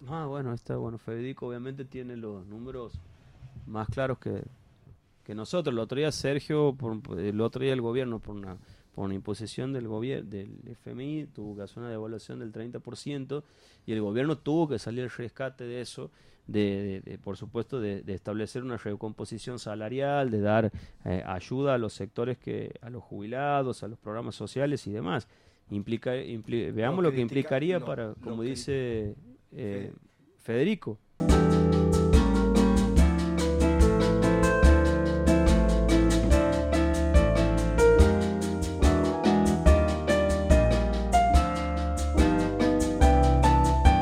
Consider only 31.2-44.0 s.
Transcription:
Already playing: tine electric piano E3 B3 D4 D5 E5 G5
31.29 upright bass E2, nylon-string guitar E3 B3 D4 G4, tine electric piano G3 D4 F#4 A4, kick, cross-stick, snare, shaker
31.50 snare, shaker
31.71 tine electric piano G4, snare
31.92 tine electric piano A4, kick, snare, shaker
32.13 upright bass A1, nylon-string guitar A2 G3 A#3 C#4, tine electric piano G3 A#3 C#4 A#4, kick, cross-stick, snare, shaker
32.34 tine electric piano A#4, snare, shaker
32.55 nylon-string guitar G3 A#3 C#4, cross-stick, snare, shaker
32.76 kick, snare, shaker
32.96 upright bass D2, nylon-string guitar D3 F3 C4 E4, tine electric piano F3 C4 E4, kick, snare, shaker
33.17 snare, shaker
33.38 tine electric piano B4, cross-stick, snare, shaker
33.59 nylon-string guitar F3 C4 E4, kick, snare, shaker
33.79 upright bass A1, nylon-string guitar A2, tine electric piano A4, kick, snare, shaker
34.00 tine electric piano B4, cross-stick, snare, shaker
34.21 nylon-string guitar F3 C4 E4, tine electric piano C5, snare, shaker
34.42 tine electric piano C5, kick, snare, shaker
34.63 upright bass D2, nylon-string guitar D3 F3 C4 E4, kick, cross-stick, snare, shaker
34.84 snare, shaker
35.04 snare
35.26 tine electric piano F3 C4 E4, nylon-string guitar F3 C4 E4, kick, snare, shaker
35.46 upright bass A1, nylon-string guitar A2, kick, cross-stick, snare, shaker
35.68 snare, shaker
35.89 nylon-string guitar F3 C4 E4, cross-stick, snare, shaker
36.09 snare, shaker
36.23 floor tom
36.28 upright bass D2, nylon-string guitar D3, tine electric piano D4, grand piano D5, kick, snare, shaker
36.32 nylon-string guitar F3 C4 E4, tine electric piano C5 E5
36.51 snare, shaker
36.72 nylon-string guitar F3 C4 E4, grand piano E5, cross-stick, snare, shaker
36.93 kick, snare, shaker
37.14 upright bass A1, nylon-string guitar A2 F3 C4 E4, grand piano D5, kick, snare, shaker
37.35 nylon-string guitar F3 C4 E4, cross-stick, snare, shaker
37.56 tine electric piano D4 C5 E5, snare, shaker
37.78 grand piano A#4, kick, snare, shaker
37.96 upright bass F2, nylon-string guitar F3 G#3 D#4, tine electric piano D#4 G4, kick, cross-stick, snare, shaker
38.00 nylon-string guitar G4, tine electric piano F5
38.20 snare, shaker
38.40 snare, shaker
38.61 kick, snare, shaker
38.80 upright bass E2, nylon-string guitar E3, tine electric piano D4 F#4, kick, cross-stick, snare, shaker
38.84 nylon-string guitar G#3 D4 F#4, tine electric piano G#4 E5
39.03 tine electric piano A#5, snare, shaker
39.14 tine electric piano G#5
39.24 nylon-string guitar G#3 D4 F#4, tine electric piano F#5, cross-stick, snare
39.45 kick, snare, shaker
39.65 upright bass D#2, nylon-string guitar D#3 G3 D4 F4, tine electric piano G4 D6, grand piano D#5, kick, snare, shaker
39.69 tine electric piano F5
39.87 snare, shaker
40.07 nylon-string guitar G3 D4 F4, grand piano D5, cross-stick, snare, shaker
40.29 kick, snare, shaker
40.50 upright bass A#1, nylon-string guitar A#2 G3 D4 F4, grand piano D#5, kick, snare, shaker
40.71 nylon-string guitar G3 F4, cross-stick, snare, shaker
40.92 snare
41.13 grand piano F5, kick, snare, shaker
41.30 upright bass D2, tine electric piano D4 C5, kick, cross-stick, snare
41.35 nylon-string guitar D3 F3 C4, tine electric piano E6, shaker
41.55 snare, shaker
41.76 snare
41.97 kick, snare, shaker
42.15 upright bass G1, nylon-string guitar G2, tine electric piano D#4 G4 B4, kick, cross-stick, snare, shaker
42.19 nylon-string guitar F3 B3 D#4, tine electric piano F5
42.38 snare, shaker
42.60 nylon-string guitar F3 B3 D#4, cross-stick, snare
42.80 kick, snare, shaker
42.98 upright bass C2, nylon-string guitar C3 E3, tine electric piano D4 B4, grand piano G5, kick, snare, shaker
43.02 nylon-string guitar B3 D4, tine electric piano C4 E5
43.22 snare, shaker
43.43 nylon-string guitar E3 B3 D4, grand piano A5, cross-stick, snare, shaker
43.64 kick, snare, shaker
43.85 nylon-string guitar G2 E3 B3 D4, upright bass G2, grand piano G5, kick, snare, shaker

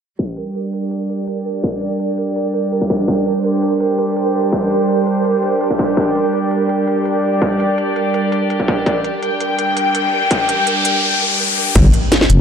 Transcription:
0.19 string section G3, synth texture A#4, kick, closed hi-hat
0.31 string section G4
0.37 closed hi-hat
0.47 string section D4
0.54 string section D5, closed hi-hat
0.73 closed hi-hat
0.91 closed hi-hat
1.10 closed hi-hat
1.28 closed hi-hat
1.64 kick, closed hi-hat
1.82 closed hi-hat
2.00 closed hi-hat
2.18 closed hi-hat
2.36 closed hi-hat
2.54 closed hi-hat
2.72 closed hi-hat
2.82 kick
2.90 kick
3.08 kick, closed hi-hat
3.26 closed hi-hat
3.43 string section C5, closed hi-hat
3.62 closed hi-hat
3.80 closed hi-hat
3.98 closed hi-hat
4.16 closed hi-hat
4.52 kick, closed hi-hat
4.71 closed hi-hat
4.89 closed hi-hat
5.07 closed hi-hat
5.25 closed hi-hat
5.43 closed hi-hat
5.61 closed hi-hat
5.71 kick
5.79 kick
5.97 kick, closed hi-hat
6.15 closed hi-hat
6.32 string section D5, closed hi-hat
6.51 closed hi-hat
6.69 closed hi-hat
6.87 closed hi-hat
7.05 closed hi-hat
7.42 kick, closed hi-hat
7.60 closed hi-hat
7.78 closed hi-hat
7.96 closed hi-hat
8.14 closed hi-hat
8.32 closed hi-hat
8.50 closed hi-hat
8.60 kick
8.68 kick
8.86 kick, closed hi-hat, riser
9.04 closed hi-hat
9.21 string section G5, closed hi-hat
9.40 closed hi-hat
9.59 closed hi-hat
9.77 closed hi-hat
9.95 closed hi-hat
10.31 kick, closed hi-hat
10.49 closed hi-hat
10.67 closed hi-hat
10.85 closed hi-hat
11.75 wobble bass G1, kick, closed hi-hat, crash, impact
11.94 closed hi-hat
12.12 snare, closed hi-hat
12.21 snare
12.30 wobble bass F1, closed hi-hat, shaker

